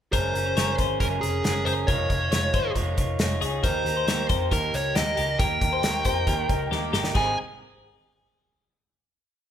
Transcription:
0.11 F#1 F#3 G#3 C#4 G#4 A#4 C5, kick, closed hi-hat
0.34 F#1 C#4 G#4 A#4, closed hi-hat
0.46 C5
0.55 F#1 G#3 C#4 G#4 A#4 C#5, snare, closed hi-hat
0.77 G#1 C#4 G#4 A#4 C5, kick, closed hi-hat
0.99 F#1 F#3 G#3 C#4 G#4 A#4, kick, closed hi-hat
1.20 F1 C#4 G#4 A#4, closed hi-hat
1.43 F#1 G#3 C#4 G#4 A#4, snare, closed hi-hat
1.65 F#1 C#4 G#4 A#4 C5, closed hi-hat
1.87 F1 F3 G#3 D#4 F4 A#4 C#5, kick, closed hi-hat
2.09 F1 D#4 F4 C#5, kick, closed hi-hat
2.21 C5
2.31 F1 G#3 D#4 F4 C#5, snare, closed hi-hat
2.53 G1 D#4 F4 C5 C#5, kick, closed hi-hat
2.75 F1 F3 G#3 D#4 F4 A#4 C#5, kick, closed hi-hat
2.97 F1 D#4 F4 C#5, kick, closed hi-hat
3.19 F1 G#3 D#4 F4 G#4 C#5, snare, closed hi-hat
3.41 C#2 D#4 F4 G#4 C#5, closed hi-hat
3.63 D#2 D#3 A#3 D#4 G4 A#4 C5, kick, closed hi-hat
3.85 D#2 D#4 G4 A#4, closed hi-hat
3.97 C5
4.07 D#2 A#3 D#4 G4 A#4 C#5, snare, closed hi-hat
4.29 F2 D#4 G4 A#4 C5, kick, closed hi-hat
4.51 D#2 D#3 A#3 D#4 G4 A#4, kick, closed hi-hat
4.73 C#2 D#4 G4 A#4 C#5, closed hi-hat
4.94 D#2 A#3 D#4 G4 A#4 D#5, snare, closed hi-hat
5.17 C#2 D#4 G4 A#4, closed hi-hat
5.39 D#2 D#3 A#3 D#4 G4 A#4 G5, kick, closed hi-hat
5.61 D#2 D#4 G4 A#4, kick, closed hi-hat
5.73 C5
5.83 D#2 A#3 D#4 G4 A#4 C#5, snare, closed hi-hat
6.05 F2 D#4 G4 A#4 C5, kick, closed hi-hat
6.27 D#2 D#3 A#3 D#4 G4 A#4, kick, closed hi-hat
6.49 C#2 D#4 G4 A#4, kick, closed hi-hat
6.71 D#2 A#3 D#4 G4 A#4, snare
6.92 G1 D#4 G4 A#4, snare
7.04 snare
7.14 G#1 G#2 D#3 G#3 C4 D#4 G#4 G#5, kick, crash

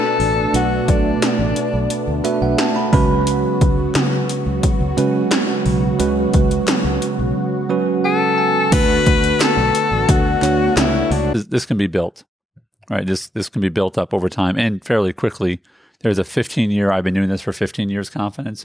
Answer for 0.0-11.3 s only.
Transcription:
Already playing: A3 B3 D4 F#4 A4 B4
0.20 A1, open hi-hat
0.54 B1 B2 A3 D4 F#4 B4, closed hi-hat
0.88 B1 D4, kick, closed hi-hat
1.22 snare, closed hi-hat
1.39 A1
1.56 closed hi-hat
1.74 B1
1.90 closed hi-hat
2.08 D2
2.24 A3 D4 F#4 B4 E5, closed hi-hat
2.42 B1 F#5
2.58 A5, snare, closed hi-hat
2.76 B5
2.92 C#2 C#3 F#3 G#3 C#4 F#4 B4 B5, kick, open hi-hat
3.27 closed hi-hat
3.61 C#2, kick, closed hi-hat
3.95 C#3, snare, clap, closed hi-hat
4.29 closed hi-hat
4.46 C#2
4.63 kick, closed hi-hat
4.80 C#2
4.97 C#3 G#3 C#4 F#4 B4, closed hi-hat
5.31 snare, clap, closed hi-hat
5.66 B1 C#3, open hi-hat
5.99 C#2 G#3 C#4 F#4 B4, closed hi-hat
6.34 C#2, kick, closed hi-hat
6.51 closed hi-hat
6.68 snare, clap, closed hi-hat
6.85 C#2
7.02 closed hi-hat
7.19 B1
7.69 F#3 C#4 F#4 B4
8.04 A4 F#5
8.38 G#5
8.71 D2 D3 A3 B3 D4 F#4 B4, kick, closed hi-hat, crash
9.06 D2, kick, closed hi-hat
9.24 closed hi-hat
9.40 A4, snare, clap, closed hi-hat, tambourine
9.57 B1
9.75 closed hi-hat
9.91 A1
10.09 D2 F#4, kick, closed hi-hat
10.42 D2 A3 D4 F#4 C#5, clap, closed hi-hat
10.76 C#2 E4, snare, clap, closed hi-hat, tambourine
11.11 C#2 D4, open hi-hat

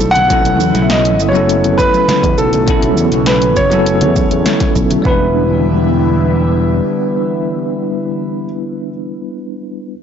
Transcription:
Already playing: A3 E4
0.00 B1 C#3 F#3 B3, shaker
0.11 F#5
0.15 closed hi-hat, low conga, shaker
0.28 F#3 B3 C#4 E4 A4, kick, closed hi-hat, high conga, shaker
0.45 B1, closed hi-hat, shaker
0.60 E2, shaker
0.75 B1, snare, closed hi-hat, high conga, shaker
0.82 E5
0.90 D#5, snare, closed hi-hat, shaker
1.05 closed hi-hat, shaker
1.19 F#1 D#5, shaker
1.29 F#3 C#5
1.33 B3 C#4 E4 A4, high conga, shaker
1.49 closed hi-hat, shaker
1.64 closed hi-hat, low conga, shaker
1.78 B4, kick, high conga, shaker
1.94 muted conga, shaker
2.08 snare, closed hi-hat, low conga, shaker
2.23 E2, kick, closed hi-hat, high conga, shaker
2.38 B1 C#4 A4, shaker
2.53 closed hi-hat, muted conga, low conga, shaker
2.66 F#3 B3 C#4 E4 A4, kick, closed hi-hat, high conga, shaker
2.82 B1, closed hi-hat, muted conga, shaker
2.97 E2, shaker
3.12 B1, closed hi-hat, muted conga, high conga, shaker
3.26 B4, snare, closed hi-hat, shaker
3.42 closed hi-hat, shaker
3.56 F#1 C#5, kick, shaker
3.70 F#3 B3 C#4 E4, closed hi-hat, high conga, shaker
3.74 A4
3.86 closed hi-hat, shaker
4.01 E2, closed hi-hat, low conga, shaker
4.16 kick, high conga, shaker
4.31 E2, closed hi-hat, shaker
4.46 snare, closed hi-hat, low conga, shaker
4.60 kick, snare, closed hi-hat, high conga, shaker
4.76 B1, kick, shaker
4.90 closed hi-hat, low conga, shaker
5.02 E1 D3 E3 G3 B3 D4 E4, kick
5.06 E4 B4

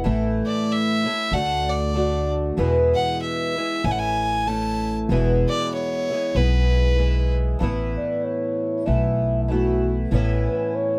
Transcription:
0.04 A1 A2 E3 A3 E4
0.46 D5
0.72 E5
1.04 A3 C#4 E4
1.32 D2 D3 A3 D4 F#4 F#5
1.70 D5
1.94 D3 A3 D4 F#4
2.57 E2 B2 E3 G#3 B3 E4
2.95 F#5
3.22 E5
3.56 E3 G#3 B3 E4
3.84 A1 E3 A3 C#4 E4 G#5
3.91 F#5
3.99 G#5
4.46 E3 A3 C#4 E4 A5
5.09 E1 E2 B2 E3 G#3 B3 E4
5.49 D5
5.74 C#5
6.10 E3 G#3 B3 E4
6.34 B1 E3 G#3 B3 E4 B4
6.96 E3 G#3 B3 E4
7.59 A1 A2 E3 B3
7.63 E4
7.98 D5
8.24 C#5
8.86 B1 E3 A3 B3 E4 E5
9.44 E5
9.48 E3 A3 B3 E4 F#4
10.11 A1 A2 E3 B3 C#4
10.15 E4
10.49 B4
10.77 C#5

